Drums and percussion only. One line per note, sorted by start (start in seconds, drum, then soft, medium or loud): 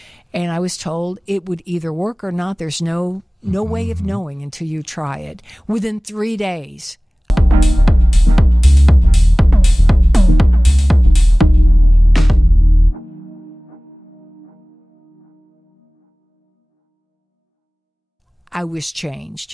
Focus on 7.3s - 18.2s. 7.37 kick loud
7.51 high tom medium
7.62 open hi-hat medium
7.88 kick loud
8.13 open hi-hat medium
8.38 kick loud
8.63 open hi-hat medium
8.77 open hi-hat soft
8.88 kick medium
9.14 open hi-hat medium
9.39 kick loud
9.52 high tom medium
9.64 open hi-hat medium
9.89 kick loud
10.15 open hi-hat medium
10.15 high tom medium
10.40 kick loud
10.65 open hi-hat medium
10.79 open hi-hat soft
10.90 kick medium
11.15 open hi-hat medium
11.41 kick loud
12.16 snare medium
12.30 kick medium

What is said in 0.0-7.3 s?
And I was told it would either work or not. There's no no way of mm-hmm. knowing until you try it. Within 3 days,